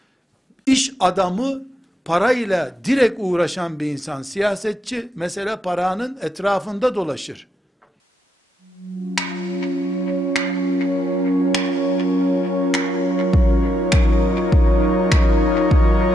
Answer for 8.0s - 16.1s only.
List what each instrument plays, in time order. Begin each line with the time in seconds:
8.58 analog synth pad F#3
8.92 analog synth pad C#4 F4
9.18 finger snap
9.33 analog synth pad C#5
10.36 finger snap
10.58 analog synth pad A#4
11.55 finger snap
12.74 finger snap
13.33 kick
13.43 analog synth pad D#4
13.92 finger snap, kick
14.52 kick
15.12 finger snap, kick
15.71 kick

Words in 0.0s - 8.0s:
iş adamı parayla direkt uğraşan bir insan, siyasetçi mesela paranın etrafında dolaşır.